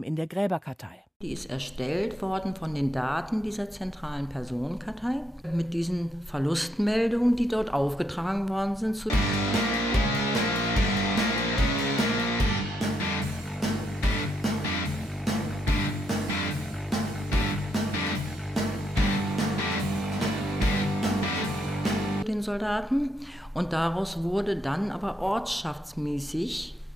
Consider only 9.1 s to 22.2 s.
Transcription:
<<
  \new Staff \with { instrumentName = "Distorted electric guitar" } { \clef bass \time 4/4 \key bes \lydian \tempo 4 = 146 <g, d g>4 <bes, f bes>4 <cis gis cis'>4 <bes, f bes>4 | <g, d g>4 <bes, f bes>4 <cis gis cis'>4 <bes, f bes>4 | <g, d g>8 r4 <g, d g>8 r2 | <g, d g>8 r4 <g, d g>8 r2 |
<g, d g>8 r4 <g, d g>8 r2 | <g, d g>8 r4 <g, d g>8 r2 | <g, d g>8 r4 <g, d g>8 r2 | <g, d g>8 r4 <g, d g>8 r2 | }
  \new Staff \with { instrumentName = "Overdriven electric guitar" } { \clef bass \time 4/4 \key bes \lydian <g, d g>4 <bes, f bes>4 <cis gis cis'>4 <bes, f bes>4 | <g, d g>4 <bes, f bes>4 <cis gis cis'>4 <bes, f bes>4 | <g, d g>8 r4 <g, d g>8 r2 | <g, d g>8 r4 <g, d g>8 r2 |
<g, d g>8 r4 <g, d g>8 r2 | <g, d g>8 r4 <g, d g>8 r2 | <g, d g>8 r4 <g, d g>8 r2 | <g, d g>8 r4 <g, d g>8 r2 | }
  \new Staff \with { instrumentName = "Overdriven electric guitar" } { \clef bass \time 4/4 \key bes \lydian <g, d g>4 <bes, f bes>4 <cis gis cis'>4 <bes, f bes>4 | <g, d g>4 <bes, f bes>4 <cis gis cis'>4 <bes, f bes>4 | r1 | r1 |
r1 | r1 | <g, d g>4. <g, d g>4. <g, d g>4 | <g, d g>4. <g, d g>4. <g, d g>4 | }
  \new Staff \with { instrumentName = "Picked electric bass" } { \clef bass \time 4/4 \key bes \lydian g,,4 bes,,4 cis,4 bes,,4 | g,,4 bes,,4 cis,4 bes,,4 | g,,8 g,,8 g,,8 f,8 f,,8 g,,8 g,,8 g,,8 | g,,8 g,,8 g,,8 f,8 f,,8 g,,8 g,,8 g,,8 |
g,,8 g,,8 g,,8 f,8 f,,8 g,,8 g,,8 g,,8 | g,,8 g,,8 g,,8 f,8 f,,8 g,,8 g,,8 g,,8 | g,,8 g,,8 g,,8 f,8 f,,8 g,,8 g,,8 g,,8 | g,,8 g,,8 g,,8 f,8 f,,8 g,,8 g,,8 g,,8 | }
  \new DrumStaff \with { instrumentName = "Drums" } \drummode { \time 4/4 <cymc bd>8 cymc8 <cymc sn>8 cymc8 <cymc bd>8 cymc8 <cymc sn>8 cymc8 | <cymc bd>8 cymc8 <cymc sn>8 cymc8 <cymc bd>8 cymc8 <cymc sn>8 cymc8 | <cymc bd>4 <hho sn>4 hho4 <hho sn>4 | <hho bd>4 <hho sn>4 hho4 <hho sn>4 |
<hho bd>4 <hho sn>4 hho4 <hho sn>4 | <hho bd>4 <hho sn>8. sn16 hho4 <hho sn>4 | <hho bd>4 <hho sn>8. sn16 hho8. sn16 <hho sn>4 | <hho bd>4 <hho sn>8. sn16 hho4 <hho sn>4 | }
>>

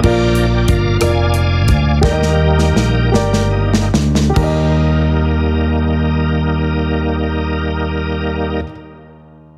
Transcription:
<<
  \new Staff \with { instrumentName = "Grand piano" } { \time 6/8 \key ees \major \tempo 4. = 46 <f' bes' d''>4 r8 <f' bes' d''>4 r8 | <g' bes' d'' ees''>4 r8 <g' bes' d''>4 r8 | <g' bes' ees''>2.~ | <g' bes' ees''>2. | }
  \new Staff \with { instrumentName = "Grand piano" } { \clef bass \time 6/8 \key ees \major bes,4. r4. | ees4. r4. | ees,2.~ | ees,2. | }
  \new Staff \with { instrumentName = "Tonewheel organ" } { \time 6/8 \key ees \major << { g''8. g''16 f''8 aes''4. | g''2 r4 | <g bes ees' bes'>2.~ | <g bes ees' bes'>2. | } \\ { <bes' d''>4. <d'' f''>4. | bes'2 r4 | r2. | r2. | } >> }
  \new Staff \with { instrumentName = "Tonewheel organ" } { \time 6/8 \key ees \major <f bes d'>8 r2 r8 | <g bes ees'>4. r8 <g bes ees'>8 r8 | r2. | r2. | }
  \new Staff \with { instrumentName = "Fingered electric bass" } { \clef bass \time 6/8 \key ees \major bes,,4 g,,8 f,,4 d,8 | ees,4 bes,,8 g,,4 d,8 | ees,2.~ | ees,2. | }
  \new DrumStaff \with { instrumentName = "Drums" } \drummode { \time 6/8 <cymc bd>8 hh8 <hh bd>8 <hh ss>8 hh8 <hh bd>8 | <bd sn>16 sn8 sn16 sn8 sn16 sn8 sn16 sn16 sn16 | <cymc bd>4. r4. | r4. r4. | }
>>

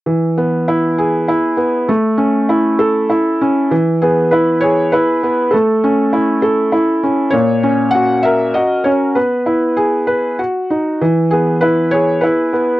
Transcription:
\new Staff \with { instrumentName = "Felt piano" } { \time 3/4 \key e \major \tempo 4 = 99 << { r2. | r2. | r8 gis'8 b'8 cis''8 b'4 | a'2 r4 |
cis''4 fis''8 e''8 dis''8 cis''8 | b'4 r2 | r8 gis'8 b'8 cis''8 b'4 | } \\ { e8 b8 e'8 gis'8 e'8 b8 | a8 cis'8 e'8 a'8 e'8 cis'8 | e8 b8 e'8 gis'8 e'8 b8 | a8 cis'8 e'8 a'8 e'8 cis'8 |
ais,8 cis'8 fis'8 ais'8 fis'8 cis'8 | b8 e'8 gis'8 b'8 fis'8 dis'8 | e8 b8 e'8 gis'8 e'8 b8 | } >> }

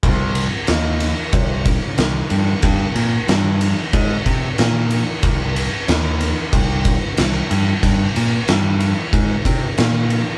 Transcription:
<<
  \new Staff \with { instrumentName = "Picked electric bass" } { \clef bass \time 4/4 \key c \minor \tempo 4 = 92 c,4 ees,4 c,4 c,8 g,8 | g,8 bes,8 g,4 aes,8 c8 bes,4 | c,4 ees,4 c,4 c,8 g,8 | g,8 bes,8 g,4 aes,8 c8 bes,4 | }
  \new DrumStaff \with { instrumentName = "Drums" } \drummode { \time 4/4 <bd cymr>8 cymr8 <cymr sn>8 <cymr sn>8 <bd cymr>8 <bd cymr>8 <cymr sn>8 cymr8 | <bd cymr>8 cymr8 <cymr sn>8 cymr8 <bd cymr>8 <bd cymr>8 <cymr sn>8 cymr8 | <bd cymr>8 cymr8 <cymr sn>8 <cymr sn>8 <bd cymr>8 <bd cymr>8 <cymr sn>8 cymr8 | <bd cymr>8 cymr8 <cymr sn>8 cymr8 <bd cymr>8 <bd cymr>8 <cymr sn>8 cymr8 | }
>>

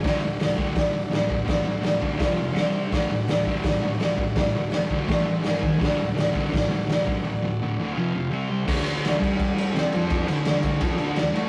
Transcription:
<<
  \new Staff \with { instrumentName = "Transistor combo organ" } { \time 4/4 \key d \mixolydian \tempo 4 = 167 <a' d'' fis''>1~ | <a' d'' fis''>2 <f' c'' f''>4 <g' c'' g''>4 | <a' d'' fis''>1~ | <a' d'' fis''>2 <a' e'' a''>4 <gis' dis'' gis''>4 |
<a' d'' fis''>1~ | <a' d'' fis''>2 <f' c'' f''>4 <g' c'' g''>4 | <a' d'' fis''>1~ | <a' d'' fis''>1 | }
  \new Staff \with { instrumentName = "Distorted electric guitar" } { \clef bass \time 4/4 \key d \mixolydian <d, a, d>8 <d, a,>8 <d, a,>8 <d, a, d>8 <d, a,>8 <d, a,>8 <d, a,>8 <d, a,>8 | <d, a,>8 <d, a,>8 <d, a,>8 <d, a, d>8 <f, c f>8 <f, c>8 <c g c'>8 <c g>8 | <d, a, d>8 <d, a,>8 <d, a,>8 <d, a, d>8 <d, a,>8 <d, a,>8 <d, a,>8 <d, a,>8 | <d, a,>8 <d, a,>8 <d, a,>8 <d, a, d>8 <a, e a>8 <a, e>8 <gis, dis gis>8 <gis, dis>8 |
<d, a, d>8 <d, a,>8 <d, a,>8 <d, a, d>8 <d, a,>8 <d, a,>8 <d, a,>8 <d, a,>8 | <d, a,>8 <d, a,>8 <d, a,>8 <d, a, d>8 <f, c f>8 <f, c>8 <c g c'>8 <c g>8 | <d, d>4. <g, g>4. <c c'>8 <f, f>8~ | <f, f>8 <d, d>4. <f, f>8 <d, d>8 d,8 <a, a>8 | }
  \new DrumStaff \with { instrumentName = "Drums" } \drummode { \time 4/4 <hho bd sn>4 <hho sn>8 bd8 <hho bd sn>4 <hho sn>8 bd8 | <hho bd sn>4 <hho sn>8 bd8 <hho bd sn>4 <hho sn>4 | <hho bd sn>4 <hho sn>8 bd8 <hho bd sn>4 <hho sn>8 bd8 | <hho bd sn>4 <hho sn>8 bd8 <hho bd sn>4 <hho sn>8 bd8 |
<hho bd sn>4 <hho sn>8 bd8 <hho bd sn>4 <hho sn>8 bd8 | r4 r4 r4 r4 | <cymc bd>8 cymr8 <cymr sn>8 <bd cymr>8 <bd cymr>8 cymr8 <cymr sn>8 cymr8 | <bd cymr>8 cymr8 <cymr sn>8 <bd cymr>8 <bd cymr>8 cymr8 <cymr sn>8 cymr8 | }
>>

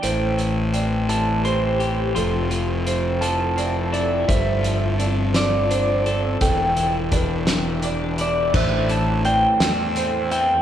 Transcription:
<<
  \new Staff \with { instrumentName = "Electric slide guitar" } { \time 6/8 \key a \minor \tempo 4. = 56 g''4. a''8 c'''4 | c'''4 r8 a''4 d''8 | e''4. d''4. | g''2 r8 d''8 |
e''8 a''8 g''4. g''8 | }
  \new Staff \with { instrumentName = "Felt piano" } { \time 6/8 \key a \minor c''4 d''4 c''4 | a'4 c''4 d''4 | c''4 d''4 c''4 | a'4 b'4 d''4 |
c''4 d''4 c''4 | }
  \new Staff \with { instrumentName = "Ambient pad" } { \time 6/8 \key a \minor << { <a c''>2. | <f a'>2.~ | <f a'>2. | <e g'>2. |
<g a'>2. | } \\ { g'2. | e'2. | c'2. | d'2. |
c'2. | } >> }
  \new Staff \with { instrumentName = "Clean electric guitar" } { \clef bass \time 6/8 \key a \minor a,8 e8 c'8 e8 c'8 g'8 | f8 f8 c'8 f8 c'8 e'8 | g,8 f8 d'8 f8 d'8 a'8 | e,8 e8 d'8 e8 d'8 e'8 |
a,8 e8 c'8 e8 c'8 e'8 | }
  \new Staff \with { instrumentName = "Fingered electric bass" } { \clef bass \time 6/8 \key a \minor a,,2. | f,,2. | g,,2. | e,,2. |
a,,4. e,4. | }
  \new DrumStaff \with { instrumentName = "Drums" } \drummode { \time 6/8 hh8 hh8 hh8 hh8 hh8 hh8 | hh8 hh8 hh8 hh8 hh8 hh8 | <hh bd>8 hh8 hh8 <hh sn>8 hh8 hh8 | <hh bd>8 hh8 <hh bd>8 <hh sn>8 hh8 hh8 |
<cymc bd>8 hh8 hh8 <hh sn>8 hh8 hh8 | }
>>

